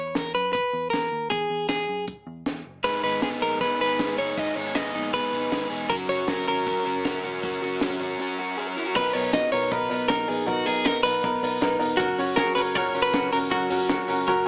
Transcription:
Already playing: E2 C#5
0.15 E2 A#4, kick, snare, closed hi-hat
0.35 F#2 B4
0.53 B4, kick, closed hi-hat
0.73 E2
0.90 E2 A#4, kick, snare, closed hi-hat
1.12 D#2
1.30 E2 G#4, kick, closed hi-hat
1.50 E2
1.69 E2 G#4, kick, snare, closed hi-hat
1.89 F#2
2.07 kick, closed hi-hat
2.27 E2
2.46 E2, kick, snare, closed hi-hat
2.65 F#1
2.83 G#1 G#2 D#3 G#3 B3 D#4 G#4 B4, kick, closed hi-hat
3.03 G#1 G#3 B3 D#4 G#4 B4
3.22 G#1 G#3 B3 D#4 G#4, kick, snare, closed hi-hat
3.41 A#1 G#3 B3 D#4 G#4 A#4
3.61 G#2 D#3 G#3 B3 D#4 G#4 B4, kick, closed hi-hat
3.79 G#1 G#3 B3 D#4 G#4 B4
3.99 G#1 G#3 B3 D#4 G#4, kick, snare, closed hi-hat
4.18 F#1 G#3 B3 D#4 G#4 C#5
4.37 G#1 G#2 D#3 G#3 B3 D#4 G#4 D#5, kick, closed hi-hat
4.55 G#1 G#3 B3 D#4 G#4 C#5
4.75 G#1 G#3 B3 D#4 G#4 D#5, kick, snare, closed hi-hat
4.94 A#1 G#3 B3 D#4 G#4
5.14 G#2 D#3 G#3 B3 D#4 G#4 B4, kick, closed hi-hat
5.32 G#1 G#3 B3 D#4 G#4
5.52 G#1 G#3 B3 D#4 G#4, kick, snare, closed hi-hat
5.70 E1 G#3 B3 D#4 G#4
5.90 F#1 F#3 C#4 F#4 A#4, kick, closed hi-hat
6.08 F#1 C#4 F#4 A#4 C#5
6.28 F#1 F#3 C#4 F#4 A#4, kick, snare, closed hi-hat
6.47 G#1 C#4 F#4 A#4
6.66 F#3 C#4 F#4 A#4, kick, closed hi-hat
6.86 F#1 C#4 F#4 A#4
7.05 F#1 F#3 C#4 F#4 A#4, kick, snare, closed hi-hat
7.24 E1 C#4 F#4 A#4
7.43 F#1 F#3 C#4 F#4 A#4, kick, closed hi-hat
7.62 F#1 C#4 F#4 A#4
7.81 F#1 F#3 C#4 F#4 A#4, kick, snare, closed hi-hat
8.00 G#1 C#4 F#4 A#4
8.19 F#3 C#4 F#4 A#4
8.39 C#4 F#4 A#4
8.57 F#3 C#4 F#4 G#4 A#4
8.67 A#4
8.77 C#4 E4 F#4 A#4
8.86 F#4
8.95 B1 B2 B3 D#4 A#4 B4, kick, crash
9.13 B1 B3 D#4 A#4 C#5, open hi-hat
9.33 B3 D#4 F#4 D#5, kick, snare, ride
9.52 B1 B3 D#4 A#4 C#5, open hi-hat
9.71 B1 B3 D#4 A#4 B4, kick, hi-hat pedal, ride
9.90 B1 B3 D#4 A#4, open hi-hat
10.08 B1 B3 D#4 A#4, kick, snare, hi-hat pedal, ride
10.27 A#1 B3 D#4 G#4 A#4, open hi-hat
10.46 B1 B2 B3 D#4 F#4 A#4, kick, hi-hat pedal, ride
10.66 B1 B3 D#4 G#4 A#4, open hi-hat
10.85 B3 D#4 A#4, kick, snare, ride
11.03 B1 B3 D#4 A#4 B4, open hi-hat
11.23 B1 B3 D#4 A#4, kick, hi-hat pedal, ride
11.43 B1 B3 D#4 A#4, open hi-hat
11.61 B1 B3 D#4 A#4, kick, snare, ride
11.79 E1 B3 D#4 A#4, open hi-hat
11.97 F#1 F#3 C#4 F#4 A#4, kick, hi-hat pedal, ride
12.18 F#1 C#4 F#4 C#5, open hi-hat
12.36 C#4 F#4 G#4 A#4, kick, snare, hi-hat pedal, ride
12.55 F#1 C#4 F#4 A#4 B4, open hi-hat
12.75 F#1 C#4 F#4 A#4 C#5, kick, hi-hat pedal, ride
12.94 F#1 C#4 F#4 A#4, open hi-hat
13.02 B4
13.13 F#1 C#4 F#4 A#4, kick, snare, ride
13.32 E1 C#4 F#4 A#4, open hi-hat
13.50 F#1 F#3 C#4 F#4 A#4, kick, hi-hat pedal, ride
13.70 F#1 C#4 F#4 A#4, open hi-hat
13.89 C#4 F#4 A#4, kick, snare, ride
14.08 F#1 C#4 F#4 A#4, open hi-hat
14.27 F#1 C#4 F#4 A#4, kick, hi-hat pedal, ride

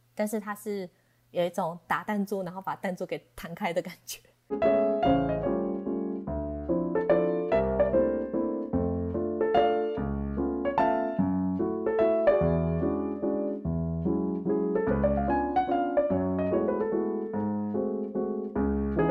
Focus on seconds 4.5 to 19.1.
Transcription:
4.62 G#3 A3 B3 C#4 G#4 C#5 E5
5.03 A1 C#3 C5 C#5 F5
5.29 D#5
5.43 G3 A3 C#4 F4 G4 C#5
5.86 G3 A3 C#4 F4
6.27 D2
6.68 F3 C4 D4 E4
6.95 A4
7.09 F3 C4 D4 E4 F4 A4 D5
7.52 C2 G4 A#4 E5
7.80 D5
7.93 A3 A#3 C4 D4 E4 G4 C5
8.33 A3 A#3 C4 D4 E4
8.73 F2 A3
9.14 A3 D4 F4
9.41 A4
9.54 A3 D4 F4 A4 D5 F5
9.97 C#2
10.37 A3 B3 C#4 F4
10.65 C#5
10.78 A3 B3 C#4 F4 E5 F5 A5
11.19 F#2
11.59 A3 E4 F#4
11.86 A4
11.99 A3 E4 F#4 E5
12.27 F#4 D5
12.31 G#4
12.41 E2
12.81 G#3 C#4 D4 E4 F#4
13.22 G#3 C#4 D4 E4 F#4
13.65 E2
14.05 F#3 G#3 C#4 E4
14.45 F#3 G#3 C#4 E4
14.49 G#4
14.75 A4
14.87 C#2 B4
15.04 D5
15.17 F5
15.27 B3 C#4 D4 F4 G#5
15.56 F#5
15.67 B3 C#4 D4 F4
15.71 F5
15.97 D5
16.10 F#2 F#3 C#5
16.39 D#5
16.51 G#3 A3 B3 E4 F#4 C#5
16.68 B4
16.80 A4
16.92 G#3 A3 B3 E4 F#4
17.34 G#2
17.74 G#3 A3 C4 F#4
18.15 G#3 A3 C4 F#4
18.56 C#2 C#3
18.96 E3 B3 C#4 D#4 G#4

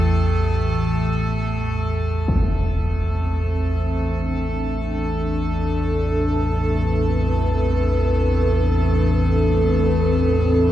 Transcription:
Already playing: A1 E2 A3 A4
2.27 A1 E2 A3 C4 A4, impact
3.94 D4
4.62 A4
6.06 B4

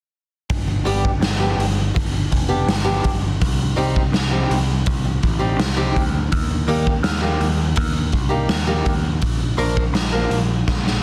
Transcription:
0.50 G1, kick, open hi-hat
0.67 muted steel-string acoustic guitar stroke
0.84 G1 G3 B3 D4 G4, open hi-hat
1.05 kick
1.20 G1, muted steel-string acoustic guitar stroke, snare, open hi-hat
1.39 G3 B3 D4 G4
1.57 G1, open hi-hat
1.94 G1, muted steel-string acoustic guitar stroke, kick, open hi-hat
2.12 muted steel-string acoustic guitar stroke
2.32 F1, kick, open hi-hat
2.49 G3 B3 D4 G4
2.66 G1, snare, open hi-hat
2.84 G3 B3 D4 G4
3.04 G1, kick, open hi-hat
3.40 C2, kick, open hi-hat
3.59 muted steel-string acoustic guitar stroke
3.76 C2 G3 C4 D#4 G4, open hi-hat
3.96 kick
4.12 C2, muted steel-string acoustic guitar stroke, snare, open hi-hat
4.31 G3 C4 D#4 G4
4.50 C2, open hi-hat
4.86 C2, muted steel-string acoustic guitar stroke, kick, open hi-hat
5.05 muted steel-string acoustic guitar stroke
5.23 A1, kick, open hi-hat
5.39 G3 C4 D#4 G4
5.58 C2, snare, open hi-hat
5.77 G3 C4 D#4 G4
5.96 D2, kick, open hi-hat
6.32 D#2, kick, open hi-hat
6.50 muted steel-string acoustic guitar stroke
6.67 D#2 G3 A#3 D#4 G4, open hi-hat
6.87 kick
7.03 D#2, muted steel-string acoustic guitar stroke, snare, open hi-hat
7.21 G3 A#3 D#4 G4
7.40 D#2, open hi-hat
7.76 D#2, muted steel-string acoustic guitar stroke, kick, open hi-hat
7.93 muted steel-string acoustic guitar stroke
8.12 C2, kick, open hi-hat
8.29 G3 A#3 D#4 G4
8.49 D#2, snare, open hi-hat
8.67 G3 A#3 D#4 G4
8.86 D#2, kick, open hi-hat
9.22 A#1, kick, open hi-hat
9.39 muted steel-string acoustic guitar stroke
9.57 A#1 F3 A#3 D4 A#4, open hi-hat
9.77 kick
9.93 A#1, muted steel-string acoustic guitar stroke, snare, open hi-hat
10.12 F3 A#3 D4 A#4
10.30 A#1, open hi-hat
10.68 A#1, muted steel-string acoustic guitar stroke, kick, snare
10.86 muted steel-string acoustic guitar stroke, snare

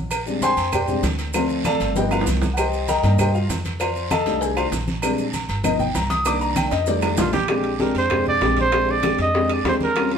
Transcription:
Already playing: A#1
0.11 cowbell, high conga, low agogo, long guiro, claves, maracas
0.26 G3 G#3 C4 D4, high conga, maracas
0.42 C5 G5 G#5 C6, cowbell, high conga, low timbale, low agogo, short guiro, maracas
0.57 F2, cowbell, high conga, low agogo, short guiro, maracas
0.72 G4 C5 D5 G5, cowbell, high conga, low conga, low agogo, long guiro, claves, maracas
0.88 G3 G#3 C4 D4, high conga, low conga, maracas
1.03 D2, cowbell, high conga, low timbale, low agogo, short guiro, maracas
1.18 cowbell, low agogo, short guiro, maracas
1.33 F3 A3 C4 F4 C5 D5 F5, cowbell, high conga, low agogo, long guiro, claves, maracas
1.49 high conga, maracas
1.64 A4 D5 F5 A5, cowbell, high conga, low timbale, low agogo, short guiro, claves, maracas
1.80 G1, cowbell, high conga, low agogo, short guiro, maracas
1.95 F3 B3 D#4 G4 B4 D#5 G5, cowbell, high conga, long guiro, maracas
2.11 F4 A#4 B4 F5, high conga, high timbale, low agogo, claves, maracas
2.21 low timbale
2.26 C2, cowbell, high conga, low agogo, short guiro, maracas
2.42 high conga, low timbale, short guiro, maracas
2.54 F#5, high conga, low agogo, maracas
2.58 G4 C5 D#5 G5, cowbell, long guiro, claves
2.73 high conga, maracas
2.88 A#4 D#5 G5 A#5, cowbell, high conga, low timbale, low agogo, short guiro, maracas
3.03 G2 D#3 A#3 D4, cowbell, high conga, low agogo, short guiro, maracas
3.18 G4 C5 D#5 G5, cowbell, high conga, low conga, low agogo, long guiro, claves, maracas
3.35 F4 F5, high conga, maracas
3.49 F2, cowbell, high conga, low timbale, low agogo, short guiro, maracas
3.65 cowbell, high conga, low agogo, short guiro, maracas
3.80 F4 C5 D5 F5, cowbell, high conga, low agogo, long guiro, claves, maracas
3.96 high conga, maracas
4.11 A4 D#5 F5 A5, cowbell, high conga, low timbale, low agogo, short guiro, claves, maracas
4.26 C2 D#3 G3 A3 D4, cowbell, high conga, low agogo, short guiro, maracas
4.41 G#4 G#5, cowbell, high conga, long guiro, maracas
4.57 F4 C5 D5 F5, high conga, low agogo, claves, maracas
4.71 A#1, cowbell, high conga, low timbale, low agogo, short guiro, maracas
4.87 high conga, short guiro, maracas
5.02 G3 G#3 C4 D4, cowbell, high conga, low agogo, long guiro, claves, maracas
5.18 high conga, maracas
5.33 cowbell, high conga, low timbale, low agogo, short guiro, maracas
5.49 G1, cowbell, high conga, low agogo, short guiro, maracas
5.64 F3 B3 D#4 D#5, cowbell, high conga, low conga, low agogo, long guiro, claves, maracas
5.79 G5, high conga, low conga, maracas
5.95 C2 A#5, cowbell, high conga, low timbale, low agogo, short guiro, maracas
6.10 D#6, cowbell, high conga, low agogo, short guiro, maracas
6.25 D#3 A#3 D4 D6, cowbell, high conga, low agogo, long guiro, claves, maracas
6.41 A#5, high conga, maracas
6.56 G5, cowbell, high conga, low timbale, low agogo, short guiro, claves, maracas
6.67 D5, maracas
6.71 F2 D#5, cowbell, high timbale, low agogo, short guiro
6.86 D#3 G3 A3 D4 D5, cowbell, high conga, long guiro, maracas
7.02 high bongo, high conga, low timbale, low agogo, claves, maracas
7.17 A#1 F4, cowbell, low bongo, high conga, low timbale, low agogo, short guiro, maracas
7.33 G4, low bongo, high conga, low timbale, short guiro, maracas
7.48 G#3 C4 D4 G4, high bongo, high conga, high timbale, long guiro, claves
7.64 high conga, high timbale
7.79 G#3 C4 D4 G4 A#4, high bongo, high conga, low timbale, short guiro
7.95 F2 C5, high conga, high timbale, short guiro
8.10 G#3 C4 D4 G4, high bongo, high conga, low conga, high timbale, long guiro, claves
8.26 D5, high conga, low conga
8.41 A#1 G#3 C4 D4 G4, high bongo, low bongo, high conga, high timbale, low timbale, short guiro
8.56 C5, high conga, high timbale, short guiro
8.72 G#3 C4 D4 G4, high bongo, high conga, high timbale, long guiro, claves
8.88 D5, high bongo, high conga
9.03 G#3 C4 D4 G4, high bongo, high conga, high timbale, low timbale, short guiro, claves
9.18 F2 D#5, high conga, high timbale, short guiro
9.34 G#3 C4 D4 G4, high bongo, high conga, long guiro
9.50 D5, high bongo, high conga, high timbale, claves
9.64 D#2 G#3 C4 D4 G4 C5, high bongo, low bongo, high conga, high timbale, low timbale, short guiro
9.80 A#4, high bongo, high conga, short guiro
9.96 G3 C4 C#4 F4, high bongo, high conga, high timbale, long guiro, claves
10.12 high conga, high timbale

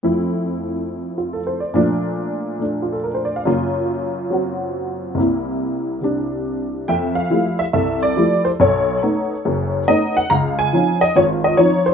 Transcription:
0.03 F2 F3 A3 E4
1.18 F4
1.33 A4
1.47 C5
1.60 D5
1.74 A#2 F3 A3 D4
2.59 A3 D4
2.82 F4
2.93 A4
3.04 A#4
3.14 C5
3.25 D5
3.36 F5
3.45 F#2 C#3 A#3 F4
4.30 F#3 C4 F#4
5.15 C2 C3 A#3
5.20 E4
6.01 C3 G3 D4
6.88 F2 E5 G5
7.15 F5
7.30 F3 G3 A3 E4
7.59 E5
7.73 C2 A4 E5
8.03 D5
8.17 F3 G3 A3 E4
8.45 C5
8.60 B1 A4 C#5
9.02 A3 B3 C#4 D#4
9.45 F#1 F#2
9.88 A3 B3 C#4 D#4 D#5
10.17 F#5
10.30 C#2 F5 A#5
10.59 G#5
10.73 F3 C4 C#4 D#4
11.01 D#5
11.16 G#1 F4 C#5
11.44 D#5
11.57 F3 C4 C#4 D#4 C#5
11.86 C5

